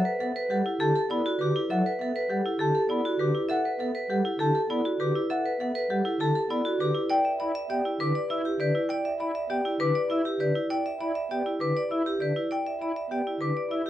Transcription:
Already playing: F#5
0.05 B4
0.20 B3 A4 E5 F#5
0.36 B4
0.50 G3 G4 A4 F#5
0.66 E4
0.80 D3 G4 A4 A5
0.96 A4
1.10 B3 E4 D5 B5
1.26 F#4
1.39 D3 G4 B4 D6
1.56 E4
1.70 F#3 A4 E5 F#5
1.86 B4
1.99 B3 A4 E5 F#5
2.15 B4
2.29 G3 G4 A4 F#5
2.45 E4
2.59 D3 G4 A4 A5
2.75 A4
2.89 B3 E4 D5 B5
3.05 F#4
3.19 D3 G4 B4 D6
3.35 E4
3.49 A4 E5 F#5
3.65 B4
3.79 B3 A4 E5 F#5
3.95 B4
4.10 G3 G4 A4 F#5
4.25 E4
4.39 D3 G4 A4 A5
4.55 A4
4.70 B3 E4 D5 B5
4.85 F#4
5.00 D3 G4 B4 D6
5.15 E4
5.30 A4 E5 F#5
5.46 B4
5.60 B3 A4 E5 F#5
5.75 B4
5.90 G3 G4 A4 F#5
6.05 E4
6.20 D3 G4 A4 A5
6.35 A4
6.50 B3 E4 D5 B5
6.65 F#4
6.80 D3 G4 B4 D6
6.95 E4
7.10 D5 G5
7.25 E5
7.40 E4 D5 E5 B5
7.55 E5
7.70 B3 G4 D5 G5
7.85 E4
8.00 D3 B4 D6
8.15 D5
8.30 E4 E5 E6
8.45 G4
8.60 D3 B4 D5 G6
8.75 E4
8.89 D5 G5
9.05 E5
9.20 E4 D5 E5 B5
9.35 E5
9.50 B3 G4 D5 G5
9.66 E4
9.80 D3 B4 D6
9.95 D5
10.10 E4 E5 E6
10.25 G4
10.40 D3 B4 D5 G6
10.55 E4
10.70 D5 G5
10.86 E5
11.00 E4 D5 E5 B5
11.15 E5
11.31 B3 G4 D5 G5
11.46 E4
11.60 D3 B4 D6
11.76 D5
11.91 E4 E5 E6
12.06 G4
12.20 D3 B4 D5 G6
12.36 E4
12.51 D5 G5
12.66 E5
12.81 E4 D5 E5 B5
12.96 E5
13.10 B3 G4 D5 G5
13.27 E4
13.40 D3 B4 D6
13.57 D5
13.70 E4 E5 E6
13.86 G4

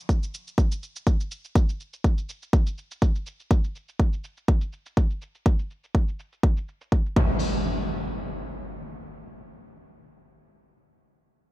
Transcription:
0.09 kick, cabasa
0.23 cabasa
0.34 cabasa
0.48 cabasa
0.58 kick, cabasa
0.72 cabasa
0.83 cabasa
0.96 cabasa
1.07 kick, cabasa
1.20 cabasa
1.31 cabasa
1.45 cabasa
1.55 kick, cabasa
1.69 cabasa
1.80 cabasa
1.93 cabasa
2.04 kick, cabasa
2.18 cabasa
2.29 cabasa
2.42 cabasa
2.53 kick, cabasa
2.67 cabasa
2.78 cabasa
2.91 cabasa
3.02 kick, cabasa
3.15 cabasa
3.26 cabasa
3.40 cabasa
3.51 kick, cabasa
3.64 cabasa
3.75 cabasa
3.88 cabasa
4.00 kick, cabasa
4.13 cabasa
4.24 cabasa
4.37 cabasa
4.48 kick, cabasa
4.61 cabasa
4.73 cabasa
4.86 cabasa
4.97 kick, cabasa
5.10 cabasa
5.22 cabasa
5.35 cabasa
5.46 kick, cabasa
5.59 cabasa
5.71 cabasa
5.84 cabasa
5.95 kick, cabasa
6.08 cabasa
6.19 cabasa
6.33 cabasa
6.43 kick, cabasa
6.57 cabasa
6.68 cabasa
6.81 cabasa
6.92 kick, cabasa
7.06 cabasa
7.16 kick, crash, impact

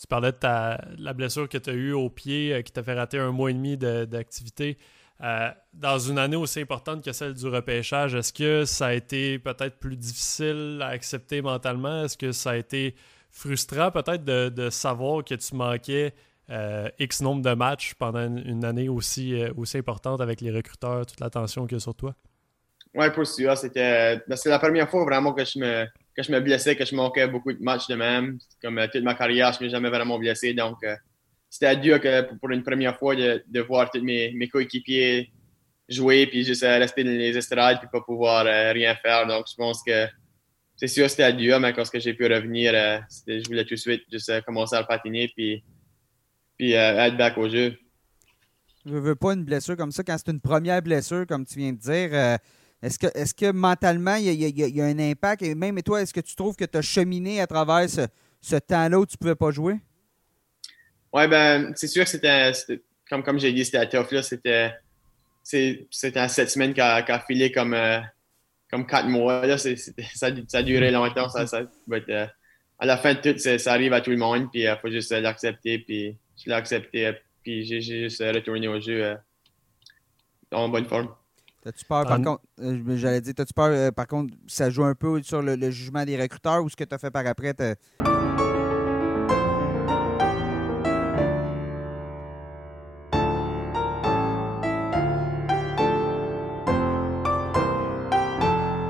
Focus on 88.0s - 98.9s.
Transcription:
Already playing: A1 E2 C#3 A3 E5 E6
88.05 E4 D5 D6
88.23 C#4
88.38 A4 C#5 C#6
88.54 C#4
88.71 A4
88.86 C#4
89.00 E4
89.15 A3
89.29 A#1 C5 C6
89.45 F2
89.58 D3
89.74 A#3
89.88 D4 A#4 A#5
90.06 A#3
90.20 A1 G4 G5
90.37 E2
90.52 E3
90.69 A#3
90.85 C#4 E4 E5
91.02 A#3
91.14 D2 F3 A3
91.18 D4 D5
93.12 D1 D2 F3 A3 D4 A4 A5
93.75 A#4 A#5
94.04 A1 A2 G3 A3 C#4 A4 A5
94.63 E4 E5
94.93 D1 D2 F4 F5
95.49 G4 G5
95.78 F3 A3 D4 A4 A5
96.67 F1 F2 F3 A3 C4 C5 C6
97.25 D5 D6
97.54 C1 C2 E3 A#3 C4 C5 C6
98.12 G4 G5
98.38 F1 A5
98.42 F2 A4

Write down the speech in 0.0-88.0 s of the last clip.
Tu parlais de ta, la blessure que tu as eue au pied euh, qui t'a fait rater un mois et demi d'activité. Euh, dans une année aussi importante que celle du repêchage, est-ce que ça a été peut-être plus difficile à accepter mentalement? Est-ce que ça a été frustrant peut-être de, savoir que tu manquais euh, X nombre de matchs pendant une, année aussi, euh, aussi importante avec les recruteurs, toute l'attention qu'il y a sur toi? Oui, pour sûr. C'était ben, la première fois vraiment que je me que je me blessais, que je manquais beaucoup de matchs de même. Comme toute ma carrière, je ne m'ai jamais vraiment blessé. Donc, c'était dur que pour une première fois de, de voir tous mes, mes coéquipiers jouer puis juste euh, rester dans les estrades puis pas pouvoir euh, rien faire. Donc, je pense que c'est sûr c'était dur, mais quand j'ai pu revenir, euh, je voulais tout de suite juste commencer à patiner puis, puis être back au jeu. Je veux pas une blessure comme ça. Quand c'est une première blessure, comme tu viens de dire, Est-ce que, est que mentalement, il y, a, un impact? Et même toi, est-ce que tu trouves que tu as cheminé à travers ce, temps-là où tu ne pouvais pas jouer? Oui, ben, c'est sûr que c'était, comme, comme j'ai dit, c'était tough. Là, c'était, c'était sept semaines qui a, filé comme, euh, comme quatre mois. Là, ça, ça a duré longtemps. Ça, ça, euh, à la fin de tout, ça, arrive à tout le monde. Puis il faut juste l'accepter. Puis je l'ai accepté. Puis j'ai juste retourné au jeu en bonne forme. T'as-tu peur, par contre, euh, j'allais dire, t'as-tu peur, euh, par contre, ça joue un peu sur le, jugement des recruteurs ou ce que tu as fait par après, t'as